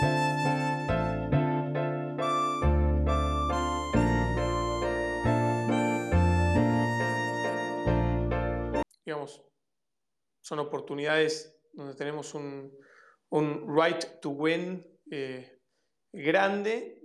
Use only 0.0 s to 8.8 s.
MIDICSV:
0, 0, Header, 1, 7, 480
1, 0, Start_track
1, 0, Tempo, 872093
1, 2172, Time_signature, 12, 3, 24, 8
1, 4858, End_track
2, 0, Start_track
2, 0, Title_t, "Harmonica"
2, 0, Program_c, 0, 22
2, 0, Note_on_c, 0, 81, 105
2, 713, Note_off_c, 0, 81, 0
2, 1220, Note_on_c, 0, 86, 91
2, 1449, Note_off_c, 0, 86, 0
2, 1697, Note_on_c, 0, 86, 81
2, 1927, Note_off_c, 0, 86, 0
2, 1938, Note_on_c, 0, 84, 85
2, 2168, Note_off_c, 0, 84, 0
2, 2178, Note_on_c, 0, 82, 85
2, 2415, Note_on_c, 0, 84, 85
2, 2423, Note_off_c, 0, 82, 0
2, 2666, Note_on_c, 0, 82, 83
2, 2674, Note_off_c, 0, 84, 0
2, 2904, Note_on_c, 0, 81, 88
2, 2912, Note_off_c, 0, 82, 0
2, 3131, Note_off_c, 0, 81, 0
2, 3143, Note_on_c, 0, 79, 84
2, 3383, Note_on_c, 0, 81, 84
2, 3392, Note_off_c, 0, 79, 0
2, 3615, Note_on_c, 0, 82, 101
2, 3623, Note_off_c, 0, 81, 0
2, 4552, Note_off_c, 0, 82, 0
2, 4820, Note_on_c, 0, 82, 89
2, 4858, Note_off_c, 0, 82, 0
2, 4858, End_track
3, 0, Start_track
3, 0, Title_t, "Grand piano"
3, 0, Program_c, 1, 0
3, 11, Note_on_c, 1, 65, 53
3, 13, Note_on_c, 1, 69, 50
3, 16, Note_on_c, 1, 76, 55
3, 17, Note_on_c, 1, 72, 48
3, 191, Note_off_c, 1, 65, 0
3, 192, Note_off_c, 1, 69, 0
3, 194, Note_off_c, 1, 72, 0
3, 194, Note_off_c, 1, 76, 0
3, 247, Note_on_c, 1, 72, 43
3, 249, Note_on_c, 1, 65, 50
3, 249, Note_on_c, 1, 79, 58
3, 250, Note_on_c, 1, 69, 46
3, 429, Note_off_c, 1, 72, 0
3, 430, Note_off_c, 1, 65, 0
3, 430, Note_off_c, 1, 69, 0
3, 430, Note_off_c, 1, 79, 0
3, 486, Note_on_c, 1, 65, 70
3, 488, Note_on_c, 1, 72, 63
3, 488, Note_on_c, 1, 76, 69
3, 489, Note_on_c, 1, 69, 59
3, 669, Note_off_c, 1, 65, 0
3, 670, Note_off_c, 1, 69, 0
3, 670, Note_off_c, 1, 72, 0
3, 670, Note_off_c, 1, 76, 0
3, 726, Note_on_c, 1, 69, 54
3, 727, Note_on_c, 1, 65, 65
3, 728, Note_on_c, 1, 72, 60
3, 731, Note_on_c, 1, 76, 66
3, 909, Note_off_c, 1, 65, 0
3, 909, Note_off_c, 1, 69, 0
3, 910, Note_off_c, 1, 72, 0
3, 911, Note_off_c, 1, 76, 0
3, 961, Note_on_c, 1, 65, 63
3, 963, Note_on_c, 1, 72, 54
3, 964, Note_on_c, 1, 69, 58
3, 965, Note_on_c, 1, 76, 63
3, 1147, Note_off_c, 1, 65, 0
3, 1147, Note_off_c, 1, 72, 0
3, 1148, Note_off_c, 1, 69, 0
3, 1149, Note_off_c, 1, 76, 0
3, 1202, Note_on_c, 1, 65, 54
3, 1202, Note_on_c, 1, 69, 47
3, 1202, Note_on_c, 1, 72, 49
3, 1202, Note_on_c, 1, 76, 60
3, 1387, Note_off_c, 1, 65, 0
3, 1387, Note_off_c, 1, 69, 0
3, 1387, Note_off_c, 1, 72, 0
3, 1387, Note_off_c, 1, 76, 0
3, 1442, Note_on_c, 1, 69, 48
3, 1442, Note_on_c, 1, 72, 48
3, 1442, Note_on_c, 1, 74, 56
3, 1443, Note_on_c, 1, 65, 49
3, 1627, Note_off_c, 1, 69, 0
3, 1627, Note_off_c, 1, 72, 0
3, 1627, Note_off_c, 1, 74, 0
3, 1628, Note_off_c, 1, 65, 0
3, 1686, Note_on_c, 1, 69, 49
3, 1687, Note_on_c, 1, 76, 54
3, 1688, Note_on_c, 1, 72, 46
3, 1689, Note_on_c, 1, 65, 55
3, 1869, Note_off_c, 1, 69, 0
3, 1869, Note_off_c, 1, 76, 0
3, 1870, Note_off_c, 1, 65, 0
3, 1870, Note_off_c, 1, 72, 0
3, 1922, Note_on_c, 1, 69, 41
3, 1923, Note_on_c, 1, 72, 44
3, 1924, Note_on_c, 1, 65, 51
3, 1924, Note_on_c, 1, 77, 55
3, 2107, Note_off_c, 1, 69, 0
3, 2108, Note_off_c, 1, 65, 0
3, 2108, Note_off_c, 1, 72, 0
3, 2108, Note_off_c, 1, 77, 0
3, 2163, Note_on_c, 1, 65, 63
3, 2165, Note_on_c, 1, 57, 53
3, 2165, Note_on_c, 1, 72, 55
3, 2165, Note_on_c, 1, 74, 65
3, 2348, Note_off_c, 1, 65, 0
3, 2349, Note_off_c, 1, 57, 0
3, 2349, Note_off_c, 1, 72, 0
3, 2349, Note_off_c, 1, 74, 0
3, 2404, Note_on_c, 1, 69, 48
3, 2406, Note_on_c, 1, 65, 55
3, 2406, Note_on_c, 1, 72, 49
3, 2408, Note_on_c, 1, 74, 58
3, 2588, Note_off_c, 1, 69, 0
3, 2589, Note_off_c, 1, 65, 0
3, 2589, Note_off_c, 1, 72, 0
3, 2590, Note_off_c, 1, 74, 0
3, 2650, Note_on_c, 1, 72, 48
3, 2651, Note_on_c, 1, 65, 52
3, 2652, Note_on_c, 1, 57, 47
3, 2653, Note_on_c, 1, 74, 58
3, 2831, Note_off_c, 1, 72, 0
3, 2832, Note_off_c, 1, 57, 0
3, 2832, Note_off_c, 1, 65, 0
3, 2833, Note_off_c, 1, 74, 0
3, 2888, Note_on_c, 1, 65, 51
3, 2889, Note_on_c, 1, 69, 49
3, 2891, Note_on_c, 1, 72, 49
3, 2893, Note_on_c, 1, 76, 59
3, 3070, Note_off_c, 1, 65, 0
3, 3071, Note_off_c, 1, 69, 0
3, 3072, Note_off_c, 1, 72, 0
3, 3073, Note_off_c, 1, 76, 0
3, 3128, Note_on_c, 1, 65, 51
3, 3128, Note_on_c, 1, 69, 48
3, 3130, Note_on_c, 1, 74, 57
3, 3132, Note_on_c, 1, 72, 50
3, 3310, Note_off_c, 1, 65, 0
3, 3310, Note_off_c, 1, 69, 0
3, 3311, Note_off_c, 1, 74, 0
3, 3312, Note_off_c, 1, 72, 0
3, 3365, Note_on_c, 1, 69, 52
3, 3366, Note_on_c, 1, 65, 54
3, 3368, Note_on_c, 1, 72, 53
3, 3368, Note_on_c, 1, 74, 61
3, 3549, Note_off_c, 1, 65, 0
3, 3549, Note_off_c, 1, 69, 0
3, 3550, Note_off_c, 1, 72, 0
3, 3550, Note_off_c, 1, 74, 0
3, 3610, Note_on_c, 1, 65, 50
3, 3611, Note_on_c, 1, 57, 52
3, 3611, Note_on_c, 1, 72, 48
3, 3611, Note_on_c, 1, 74, 62
3, 3791, Note_off_c, 1, 65, 0
3, 3792, Note_off_c, 1, 57, 0
3, 3792, Note_off_c, 1, 72, 0
3, 3792, Note_off_c, 1, 74, 0
3, 3852, Note_on_c, 1, 57, 49
3, 3852, Note_on_c, 1, 65, 54
3, 3852, Note_on_c, 1, 72, 52
3, 3855, Note_on_c, 1, 74, 58
3, 4032, Note_off_c, 1, 57, 0
3, 4032, Note_off_c, 1, 65, 0
3, 4032, Note_off_c, 1, 72, 0
3, 4033, Note_off_c, 1, 74, 0
3, 4093, Note_on_c, 1, 65, 58
3, 4096, Note_on_c, 1, 57, 49
3, 4096, Note_on_c, 1, 72, 49
3, 4097, Note_on_c, 1, 74, 56
3, 4273, Note_off_c, 1, 65, 0
3, 4274, Note_off_c, 1, 57, 0
3, 4274, Note_off_c, 1, 72, 0
3, 4275, Note_off_c, 1, 74, 0
3, 4331, Note_on_c, 1, 65, 59
3, 4332, Note_on_c, 1, 72, 59
3, 4334, Note_on_c, 1, 57, 60
3, 4334, Note_on_c, 1, 74, 71
3, 4512, Note_off_c, 1, 65, 0
3, 4512, Note_off_c, 1, 72, 0
3, 4513, Note_off_c, 1, 57, 0
3, 4513, Note_off_c, 1, 74, 0
3, 4574, Note_on_c, 1, 69, 60
3, 4575, Note_on_c, 1, 65, 63
3, 4576, Note_on_c, 1, 72, 61
3, 4576, Note_on_c, 1, 74, 68
3, 4753, Note_off_c, 1, 69, 0
3, 4754, Note_off_c, 1, 65, 0
3, 4754, Note_off_c, 1, 72, 0
3, 4754, Note_off_c, 1, 74, 0
3, 4809, Note_on_c, 1, 65, 50
3, 4810, Note_on_c, 1, 72, 47
3, 4811, Note_on_c, 1, 57, 49
3, 4812, Note_on_c, 1, 74, 53
3, 4858, Note_off_c, 1, 57, 0
3, 4858, Note_off_c, 1, 65, 0
3, 4858, Note_off_c, 1, 72, 0
3, 4858, Note_off_c, 1, 74, 0
3, 4858, End_track
4, 0, Start_track
4, 0, Title_t, "Clean electric guitar"
4, 0, Program_c, 2, 27
4, 0, Note_on_c, 2, 69, 46
4, 12, Note_on_c, 2, 65, 48
4, 21, Note_on_c, 2, 60, 42
4, 150, Note_off_c, 2, 69, 0
4, 156, Note_off_c, 2, 65, 0
4, 160, Note_off_c, 2, 60, 0
4, 238, Note_on_c, 2, 50, 52
4, 248, Note_on_c, 2, 60, 60
4, 250, Note_on_c, 2, 65, 62
4, 258, Note_on_c, 2, 69, 64
4, 389, Note_off_c, 2, 50, 0
4, 394, Note_off_c, 2, 60, 0
4, 395, Note_off_c, 2, 65, 0
4, 398, Note_off_c, 2, 69, 0
4, 724, Note_on_c, 2, 50, 74
4, 728, Note_on_c, 2, 60, 80
4, 732, Note_on_c, 2, 65, 76
4, 733, Note_on_c, 2, 69, 92
4, 872, Note_off_c, 2, 50, 0
4, 874, Note_off_c, 2, 60, 0
4, 876, Note_off_c, 2, 65, 0
4, 876, Note_off_c, 2, 69, 0
4, 1438, Note_on_c, 2, 69, 47
4, 1450, Note_on_c, 2, 65, 45
4, 1457, Note_on_c, 2, 60, 42
4, 1589, Note_off_c, 2, 69, 0
4, 1595, Note_off_c, 2, 65, 0
4, 1599, Note_off_c, 2, 60, 0
4, 1922, Note_on_c, 2, 69, 47
4, 1933, Note_on_c, 2, 65, 41
4, 1943, Note_on_c, 2, 60, 42
4, 2071, Note_off_c, 2, 69, 0
4, 2077, Note_off_c, 2, 65, 0
4, 2082, Note_off_c, 2, 60, 0
4, 2168, Note_on_c, 2, 58, 64
4, 2173, Note_on_c, 2, 62, 77
4, 2178, Note_on_c, 2, 65, 71
4, 2180, Note_on_c, 2, 69, 72
4, 2314, Note_off_c, 2, 58, 0
4, 2317, Note_off_c, 2, 62, 0
4, 2319, Note_off_c, 2, 65, 0
4, 2320, Note_off_c, 2, 69, 0
4, 2883, Note_on_c, 2, 69, 50
4, 2894, Note_on_c, 2, 65, 43
4, 2901, Note_on_c, 2, 62, 39
4, 3032, Note_off_c, 2, 69, 0
4, 3037, Note_off_c, 2, 65, 0
4, 3041, Note_off_c, 2, 62, 0
4, 3121, Note_on_c, 2, 58, 60
4, 3130, Note_on_c, 2, 62, 64
4, 3136, Note_on_c, 2, 65, 65
4, 3139, Note_on_c, 2, 69, 58
4, 3271, Note_off_c, 2, 58, 0
4, 3275, Note_off_c, 2, 62, 0
4, 3278, Note_off_c, 2, 65, 0
4, 3280, Note_off_c, 2, 69, 0
4, 3603, Note_on_c, 2, 58, 60
4, 3608, Note_on_c, 2, 62, 68
4, 3611, Note_on_c, 2, 65, 74
4, 3616, Note_on_c, 2, 69, 76
4, 3752, Note_off_c, 2, 58, 0
4, 3754, Note_off_c, 2, 62, 0
4, 3755, Note_off_c, 2, 65, 0
4, 3758, Note_off_c, 2, 69, 0
4, 4323, Note_on_c, 2, 69, 53
4, 4336, Note_on_c, 2, 65, 56
4, 4343, Note_on_c, 2, 62, 49
4, 4472, Note_off_c, 2, 69, 0
4, 4478, Note_off_c, 2, 65, 0
4, 4482, Note_off_c, 2, 62, 0
4, 4802, Note_on_c, 2, 69, 49
4, 4814, Note_on_c, 2, 65, 44
4, 4820, Note_on_c, 2, 62, 41
4, 4858, Note_off_c, 2, 62, 0
4, 4858, Note_off_c, 2, 65, 0
4, 4858, Note_off_c, 2, 69, 0
4, 4858, End_track
5, 0, Start_track
5, 0, Title_t, "Tonewheel organ"
5, 0, Program_c, 3, 16
5, 0, Note_on_c, 3, 60, 65
5, 0, Note_on_c, 3, 62, 60
5, 0, Note_on_c, 3, 65, 63
5, 0, Note_on_c, 3, 69, 66
5, 2148, Note_off_c, 3, 60, 0
5, 2148, Note_off_c, 3, 62, 0
5, 2148, Note_off_c, 3, 65, 0
5, 2150, Note_off_c, 3, 69, 0
5, 2160, Note_on_c, 3, 82, 57
5, 2161, Note_on_c, 3, 51, 58
5, 2161, Note_on_c, 3, 62, 58
5, 2163, Note_on_c, 3, 54, 58
5, 2391, Note_off_c, 3, 62, 0
5, 2395, Note_on_c, 3, 65, 64
5, 2397, Note_on_c, 3, 53, 58
5, 2397, Note_on_c, 3, 62, 64
5, 2406, Note_off_c, 3, 82, 0
5, 2407, Note_off_c, 3, 51, 0
5, 2408, Note_off_c, 3, 54, 0
5, 4858, Note_off_c, 3, 53, 0
5, 4858, Note_off_c, 3, 62, 0
5, 4858, Note_off_c, 3, 65, 0
5, 4858, End_track
6, 0, Start_track
6, 0, Title_t, "Accordion"
6, 0, Program_c, 4, 21
6, 2169, Note_on_c, 4, 62, 74
6, 2172, Note_on_c, 4, 58, 64
6, 4858, Note_off_c, 4, 58, 0
6, 4858, Note_off_c, 4, 62, 0
6, 4858, End_track
7, 0, Start_track
7, 0, Title_t, "Fingered electric bass"
7, 0, Program_c, 5, 33
7, 8, Note_on_c, 5, 50, 94
7, 468, Note_off_c, 5, 50, 0
7, 491, Note_on_c, 5, 33, 84
7, 712, Note_off_c, 5, 33, 0
7, 729, Note_on_c, 5, 50, 90
7, 1429, Note_off_c, 5, 50, 0
7, 1449, Note_on_c, 5, 38, 94
7, 2149, Note_off_c, 5, 38, 0
7, 2171, Note_on_c, 5, 34, 91
7, 2870, Note_off_c, 5, 34, 0
7, 2888, Note_on_c, 5, 46, 83
7, 3348, Note_off_c, 5, 46, 0
7, 3370, Note_on_c, 5, 41, 89
7, 3592, Note_off_c, 5, 41, 0
7, 3610, Note_on_c, 5, 46, 85
7, 4309, Note_off_c, 5, 46, 0
7, 4328, Note_on_c, 5, 34, 99
7, 4858, Note_off_c, 5, 34, 0
7, 4858, End_track
0, 0, End_of_file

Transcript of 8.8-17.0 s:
digamos, son oportunidades donde tenemos un, right to win eh, grande